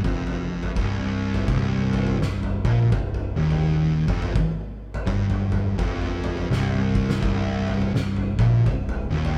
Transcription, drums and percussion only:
0.04 kick loud
0.04 floor tom medium
0.27 floor tom medium
0.63 floor tom medium
0.76 kick loud
1.34 floor tom medium
1.48 kick loud
1.48 floor tom medium
1.93 floor tom medium
2.07 floor tom medium
2.22 snare medium
2.43 floor tom medium
2.65 kick medium
2.65 floor tom medium
2.92 kick loud
2.92 floor tom medium
3.14 floor tom medium
3.51 floor tom medium
4.08 kick loud
4.22 floor tom medium
4.35 kick loud
4.35 floor tom medium
4.94 floor tom medium
5.07 kick loud
5.30 floor tom medium
5.30 mid tom medium
5.52 floor tom medium
5.52 mid tom medium
5.79 kick loud
5.79 floor tom medium
6.01 floor tom medium
6.24 floor tom medium
6.37 floor tom medium
6.52 snare medium
6.95 kick loud
7.10 snare medium
7.23 kick loud
7.23 floor tom medium
7.67 floor tom medium
7.82 floor tom medium
7.96 snare medium
8.16 floor tom medium
8.39 kick loud
8.39 floor tom medium
8.66 kick medium
8.66 floor tom medium
8.89 floor tom medium
9.25 floor tom medium

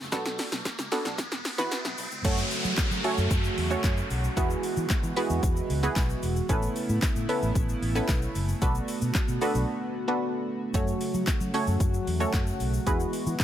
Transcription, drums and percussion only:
0.12 kick loud
0.12 snare loud
0.12 closed hi-hat medium
0.12 shaker medium
0.25 snare loud
0.25 shaker medium
0.39 snare loud
0.39 open hi-hat medium
0.39 shaker medium
0.52 snare loud
0.52 shaker medium
0.65 kick loud
0.65 snare loud
0.65 closed hi-hat medium
0.65 shaker medium
0.79 snare loud
0.79 shaker medium
0.92 snare loud
0.92 open hi-hat medium
0.92 shaker soft
0.92 shaker medium
1.05 snare loud
1.05 shaker soft
1.05 shaker medium
1.18 kick loud
1.18 snare loud
1.18 closed hi-hat medium
1.18 shaker medium
1.32 snare loud
1.32 shaker soft
1.32 shaker medium
1.45 snare loud
1.45 open hi-hat medium
1.45 shaker medium
1.58 snare loud
1.58 shaker medium
1.71 snare loud
1.71 closed hi-hat medium
1.71 shaker medium
1.85 snare loud
1.85 shaker soft
1.98 open hi-hat medium
1.98 shaker medium
2.11 shaker soft
2.11 shaker medium
2.25 kick loud
2.25 closed hi-hat medium
2.25 crash loud
2.25 shaker medium
2.38 shaker medium
2.51 open hi-hat medium
2.51 shaker medium
2.64 shaker medium
2.77 kick loud
2.77 snare medium
2.77 clap loud
2.77 closed hi-hat medium
2.77 shaker medium
2.91 shaker medium
3.04 open hi-hat medium
3.04 shaker medium
3.18 shaker soft
3.18 shaker medium
3.31 kick loud
3.31 closed hi-hat medium
3.31 shaker medium
3.44 shaker soft
3.44 shaker medium
3.58 open hi-hat medium
3.58 shaker medium
3.71 shaker medium
3.84 kick loud
3.84 snare loud
3.84 clap loud
3.84 closed hi-hat medium
3.84 shaker medium
3.97 shaker soft
4.10 open hi-hat medium
4.10 shaker medium
4.24 shaker medium
4.24 shaker soft
4.37 kick loud
4.37 closed hi-hat medium
4.37 shaker medium
4.50 shaker medium
4.63 open hi-hat medium
4.63 shaker medium
4.77 shaker medium
4.90 kick loud
4.90 snare medium
4.90 clap loud
4.90 closed hi-hat medium
4.90 shaker medium
5.03 shaker medium
5.16 open hi-hat medium
5.16 shaker medium
5.30 shaker medium
5.30 shaker soft
5.43 kick loud
5.43 closed hi-hat medium
5.43 shaker medium
5.57 shaker soft
5.57 shaker medium
5.70 open hi-hat medium
5.70 shaker medium
5.83 shaker medium
5.96 kick loud
5.96 snare loud
5.96 clap loud
5.96 closed hi-hat medium
5.96 shaker medium
6.09 shaker soft
6.23 open hi-hat medium
6.23 shaker medium
6.36 shaker soft
6.36 shaker medium
6.49 kick loud
6.49 closed hi-hat medium
6.49 shaker medium
6.62 shaker medium
6.76 open hi-hat medium
6.76 shaker medium
6.89 shaker medium
7.02 kick loud
7.02 snare medium
7.02 clap loud
7.02 closed hi-hat medium
7.02 shaker medium
7.16 shaker medium
7.29 open hi-hat medium
7.29 shaker medium
7.42 shaker soft
7.42 shaker medium
7.55 kick loud
7.55 closed hi-hat medium
7.55 shaker medium
7.69 shaker soft
7.69 shaker medium
7.83 open hi-hat medium
7.83 shaker medium
7.95 shaker medium
8.09 kick loud
8.09 snare loud
8.09 clap loud
8.09 closed hi-hat medium
8.09 shaker medium
8.22 shaker soft
8.22 shaker medium
8.35 open hi-hat medium
8.35 shaker medium
8.49 shaker soft
8.49 shaker medium
8.62 kick loud
8.62 closed hi-hat medium
8.62 shaker medium
8.75 shaker medium
8.88 open hi-hat medium
8.88 shaker medium
9.01 shaker medium
9.15 kick loud
9.15 snare medium
9.15 clap loud
9.15 closed hi-hat medium
9.15 shaker medium
9.28 shaker medium
9.41 open hi-hat medium
9.41 shaker soft
9.41 shaker medium
9.55 shaker soft
9.55 shaker medium
10.74 kick loud
10.74 closed hi-hat medium
10.74 shaker medium
10.87 shaker medium
10.87 shaker soft
11.01 open hi-hat medium
11.01 shaker medium
11.14 shaker medium
11.27 kick loud
11.27 snare medium
11.27 clap loud
11.27 closed hi-hat medium
11.27 shaker medium
11.41 shaker medium
11.54 open hi-hat medium
11.54 shaker medium
11.67 shaker soft
11.67 shaker medium
11.80 kick loud
11.80 closed hi-hat medium
11.80 shaker medium
11.94 shaker soft
11.94 shaker medium
12.07 open hi-hat medium
12.07 shaker medium
12.20 shaker medium
12.33 kick loud
12.33 snare loud
12.33 clap loud
12.33 closed hi-hat medium
12.33 shaker medium
12.47 shaker soft
12.60 open hi-hat medium
12.60 shaker medium
12.74 shaker soft
12.74 shaker medium
12.87 kick loud
12.87 closed hi-hat medium
12.87 shaker medium
13.00 shaker medium
13.13 open hi-hat medium
13.13 shaker medium
13.27 shaker medium
13.40 kick loud
13.40 snare medium
13.40 clap loud
13.40 closed hi-hat medium
13.40 shaker medium

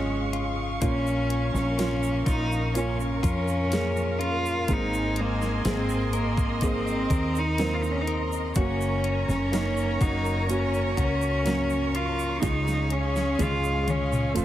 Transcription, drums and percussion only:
0.33 closed hi-hat medium
0.82 kick loud
0.82 closed hi-hat loud
0.82 shaker medium
1.07 shaker soft
1.30 closed hi-hat medium
1.55 snare soft
1.55 shaker soft
1.79 snare loud
1.79 closed hi-hat medium
1.79 shaker medium
2.03 shaker soft
2.26 kick medium
2.26 closed hi-hat medium
2.26 shaker soft
2.52 shaker soft
2.75 closed hi-hat medium
2.75 shaker medium
3.00 shaker soft
3.23 kick medium
3.23 closed hi-hat medium
3.23 shaker soft
3.48 shaker soft
3.72 snare medium
3.72 closed hi-hat medium
3.72 shaker medium
3.96 shaker soft
4.21 closed hi-hat medium
4.46 shaker soft
4.68 kick loud
4.68 closed hi-hat loud
4.68 shaker medium
4.94 shaker medium
5.16 closed hi-hat medium
5.42 snare soft
5.42 shaker soft
5.65 snare loud
5.65 closed hi-hat medium
5.65 shaker medium
5.89 shaker soft
6.13 closed hi-hat medium
6.13 shaker soft
6.37 kick loud
6.37 shaker soft
6.61 kick loud
6.61 closed hi-hat medium
6.61 shaker medium
6.87 shaker soft
7.10 kick medium
7.10 closed hi-hat medium
7.10 shaker soft
7.35 shaker soft
7.58 snare loud
7.58 closed hi-hat medium
7.58 shaker medium
7.83 shaker soft
8.07 closed hi-hat medium
8.32 shaker soft
8.55 kick loud
8.55 closed hi-hat loud
8.55 shaker medium
8.81 shaker medium
9.04 closed hi-hat medium
9.29 snare soft
9.29 shaker soft
9.53 snare loud
9.53 closed hi-hat medium
9.53 shaker medium
9.77 shaker soft
10.01 kick medium
10.01 closed hi-hat medium
10.01 shaker soft
10.26 shaker soft
10.49 closed hi-hat loud
10.49 shaker medium
10.74 shaker soft
10.97 kick medium
10.97 closed hi-hat medium
10.97 shaker soft
11.22 shaker soft
11.46 snare loud
11.46 closed hi-hat medium
11.46 shaker medium
11.70 shaker soft
11.95 closed hi-hat medium
12.19 shaker medium
12.42 kick loud
12.42 snare medium
12.42 closed hi-hat loud
12.42 shaker medium
12.68 snare medium
12.68 shaker medium
12.90 closed hi-hat medium
13.16 snare medium
13.16 shaker soft
13.39 closed hi-hat medium
13.39 high tom medium
13.39 shaker medium
13.64 shaker soft
13.88 closed hi-hat medium
13.88 high tom medium
13.88 shaker soft
14.12 mid tom medium
14.12 shaker soft
14.36 closed hi-hat loud
14.36 shaker medium

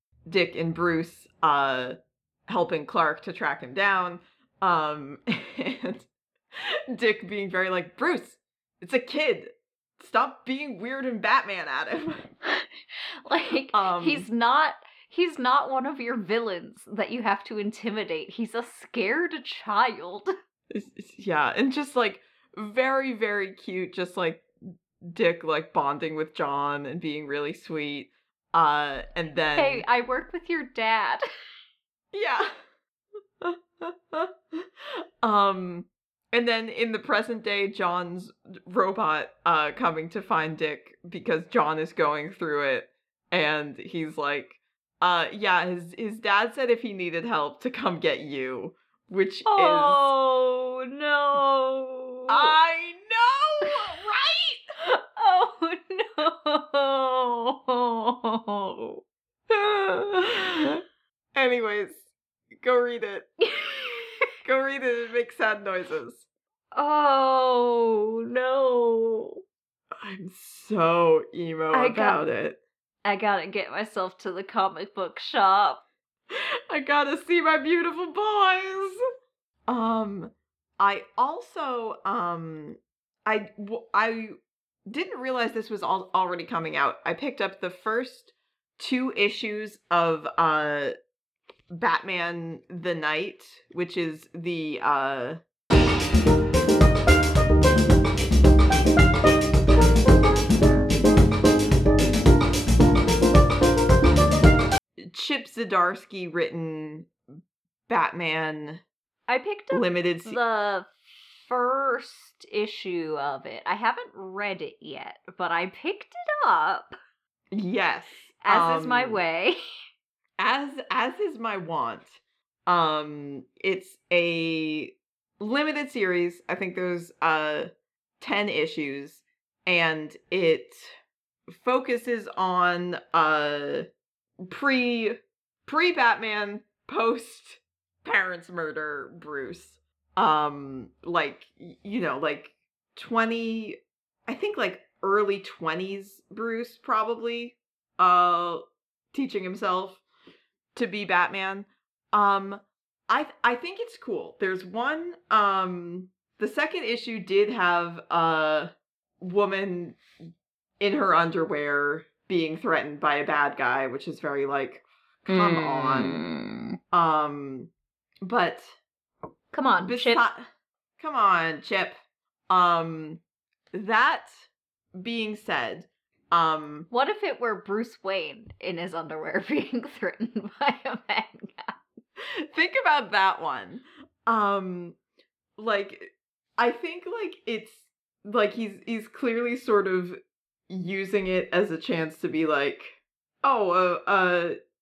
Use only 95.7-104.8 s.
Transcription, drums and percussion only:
95.73 kick loud
95.73 crash medium
95.87 cross-stick medium
96.00 closed hi-hat medium
96.14 closed hi-hat medium
96.14 high conga medium
96.26 kick medium
96.26 closed hi-hat medium
96.53 closed hi-hat medium
96.53 low conga medium
96.68 closed hi-hat medium
96.68 high conga medium
96.81 kick loud
96.81 closed hi-hat medium
96.95 cross-stick medium
97.08 closed hi-hat medium
97.23 closed hi-hat medium
97.35 kick medium
97.35 closed hi-hat medium
97.62 closed hi-hat medium
97.62 low conga medium
97.76 closed hi-hat medium
97.76 high conga medium
97.90 kick loud
97.90 closed hi-hat medium
98.05 cross-stick medium
98.17 closed hi-hat medium
98.31 closed hi-hat medium
98.31 high conga medium
98.44 kick medium
98.44 closed hi-hat medium
98.59 cross-stick medium
98.71 closed hi-hat medium
98.71 low conga medium
98.85 closed hi-hat medium
98.85 high conga medium
98.99 kick loud
98.99 closed hi-hat medium
99.14 cross-stick medium
99.26 closed hi-hat medium
99.41 closed hi-hat medium
99.54 kick medium
99.54 closed hi-hat medium
99.68 cross-stick medium
99.80 closed hi-hat medium
99.80 low conga medium
99.95 closed hi-hat medium
99.95 high conga medium
100.08 kick loud
100.08 closed hi-hat medium
100.23 cross-stick medium
100.36 closed hi-hat medium
100.50 closed hi-hat medium
100.50 high conga medium
100.63 kick medium
100.63 closed hi-hat medium
100.90 closed hi-hat medium
100.90 low conga medium
101.04 closed hi-hat medium
101.04 high conga medium
101.17 kick loud
101.17 closed hi-hat medium
101.31 cross-stick medium
101.45 closed hi-hat medium
101.59 closed hi-hat medium
101.71 kick medium
101.71 closed hi-hat medium
101.98 closed hi-hat medium
101.98 low conga medium
102.13 closed hi-hat medium
102.13 high conga medium
102.26 kick loud
102.26 closed hi-hat medium
102.41 cross-stick medium
102.53 closed hi-hat medium
102.67 closed hi-hat medium
102.67 high conga medium
102.80 kick medium
102.80 closed hi-hat medium
102.80 high conga medium
102.95 cross-stick medium
103.07 closed hi-hat medium
103.07 low conga medium
103.22 closed hi-hat medium
103.22 high conga medium
103.35 kick loud
103.35 closed hi-hat medium
103.50 cross-stick medium
103.62 closed hi-hat medium
103.77 closed hi-hat medium
103.89 kick medium
103.89 closed hi-hat medium
103.89 low conga medium
104.04 cross-stick medium
104.16 closed hi-hat medium
104.16 low conga medium
104.30 closed hi-hat medium
104.30 high conga medium
104.44 kick loud
104.44 closed hi-hat medium
104.59 cross-stick medium
104.71 closed hi-hat medium

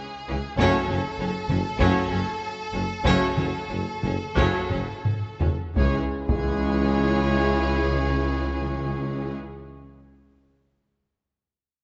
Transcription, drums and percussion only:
0.59 taiko medium
0.89 taiko mid medium
1.49 taiko mid medium
1.80 taiko medium
3.05 taiko loud
3.37 taiko mid medium
4.03 taiko mid medium
4.37 taiko medium
4.70 taiko low-mid medium
5.05 taiko low-mid loud
5.41 taiko low loud
5.76 taiko loud
6.29 taiko loud

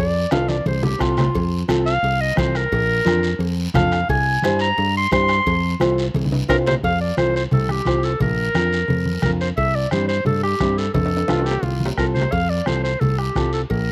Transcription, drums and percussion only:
0.31 bombo rim medium
0.31 cowbell medium
0.31 high conga medium
0.31 high timbale loud
0.31 short guiro medium
0.48 high conga medium
0.48 high timbale medium
0.48 short guiro medium
0.66 cowbell medium
0.66 high conga medium
0.66 long guiro medium
0.83 low conga loud
1.00 bombo low medium
1.00 bombo rim medium
1.00 cowbell medium
1.00 low timbale medium
1.00 short guiro medium
1.17 bombo rim medium
1.17 low conga medium
1.17 low timbale medium
1.17 short guiro medium
1.35 bombo low medium
1.35 cowbell loud
1.35 high conga soft
1.35 long guiro medium
1.69 bombo rim medium
1.69 cowbell medium
1.69 high conga medium
1.69 short guiro medium
1.86 short guiro medium
2.03 cowbell medium
2.03 high conga soft
2.03 long guiro medium
2.37 bombo low medium
2.37 bombo rim medium
2.37 cowbell medium
2.37 high conga medium
2.37 short guiro medium
2.55 bombo rim medium
2.55 short guiro medium
2.72 bombo low medium
2.72 cowbell loud
2.72 high conga soft
2.72 long guiro medium
3.06 bombo rim medium
3.06 cowbell medium
3.06 high conga medium
3.06 short guiro medium
3.23 short guiro medium
3.40 cowbell medium
3.40 high conga soft
3.40 long guiro medium
3.74 bombo low medium
3.74 bombo rim medium
3.74 cowbell medium
3.74 high conga medium
3.74 low conga loud
3.74 low timbale medium
3.74 short guiro medium
3.92 bombo rim medium
3.92 short guiro medium
4.09 bombo low medium
4.09 cowbell loud
4.09 high conga soft
4.09 long guiro medium
4.42 bombo rim medium
4.42 cowbell medium
4.42 high conga medium
4.42 short guiro medium
4.59 short guiro medium
4.78 cowbell medium
4.78 high conga soft
4.78 long guiro medium
5.11 bombo low medium
5.11 bombo rim medium
5.11 cowbell medium
5.11 high conga medium
5.11 short guiro medium
5.28 bombo rim medium
5.28 short guiro medium
5.46 bombo low medium
5.46 cowbell loud
5.46 high conga soft
5.46 long guiro medium
5.80 bombo rim medium
5.80 cowbell medium
5.80 high conga medium
5.80 short guiro medium
5.98 short guiro medium
6.14 cowbell medium
6.14 high conga medium
6.14 long guiro medium
6.25 low conga medium
6.32 high timbale medium
6.49 bombo low medium
6.49 bombo rim medium
6.49 cowbell medium
6.49 high timbale medium
6.49 short guiro medium
6.66 low timbale loud
6.66 short guiro medium
6.71 low conga medium
6.83 bombo low medium
6.83 cowbell loud
6.83 long guiro medium
7.17 bombo rim medium
7.17 high conga medium
7.17 short guiro medium
7.36 short guiro medium
7.51 cowbell medium
7.51 low conga medium
7.51 long guiro medium
7.68 bombo rim medium
7.68 high conga medium
7.85 bombo low medium
7.85 bombo rim medium
7.85 high conga medium
7.85 low timbale medium
7.85 short guiro medium
8.03 short guiro medium
8.20 bombo low medium
8.20 cowbell medium
8.20 low conga medium
8.20 long guiro medium
8.54 bombo rim medium
8.54 high conga medium
8.54 short guiro medium
8.73 short guiro medium
8.88 cowbell medium
8.88 low conga medium
8.88 long guiro medium
9.06 high conga medium
9.22 bombo low medium
9.22 bombo rim medium
9.22 high conga medium
9.22 low conga medium
9.22 short guiro medium
9.41 short guiro medium
9.57 bombo low medium
9.57 cowbell loud
9.57 long guiro medium
9.91 bombo rim medium
9.91 high conga medium
9.91 short guiro medium
10.09 short guiro medium
10.26 cowbell medium
10.26 low conga medium
10.26 long guiro medium
10.43 bombo rim medium
10.60 bombo low medium
10.60 bombo rim medium
10.60 high conga medium
10.60 low timbale medium
10.60 short guiro medium
10.78 short guiro medium
10.94 bombo low medium
10.94 cowbell medium
10.94 low conga medium
10.94 high timbale medium
10.94 long guiro medium
11.06 high timbale medium
11.17 high timbale medium
11.28 bombo rim medium
11.28 high conga medium
11.28 high timbale medium
11.28 short guiro medium
11.39 high timbale medium
11.46 short guiro medium
11.51 low timbale medium
11.63 cowbell medium
11.63 high conga medium
11.63 long guiro medium
11.80 high conga medium
11.86 low timbale loud
11.98 bombo low medium
11.98 bombo rim medium
11.98 short guiro medium
12.15 low conga medium
12.15 short guiro medium
12.22 low timbale medium
12.32 bombo low medium
12.32 cowbell loud
12.32 long guiro medium
12.66 bombo rim medium
12.66 high conga medium
12.66 short guiro medium
12.85 short guiro medium
13.01 cowbell medium
13.01 low conga medium
13.01 long guiro medium
13.19 bombo rim medium
13.35 bombo low medium
13.35 bombo rim medium
13.35 high conga medium
13.35 low timbale medium
13.35 short guiro medium
13.53 short guiro medium
13.70 bombo low medium
13.70 cowbell medium
13.70 long guiro medium

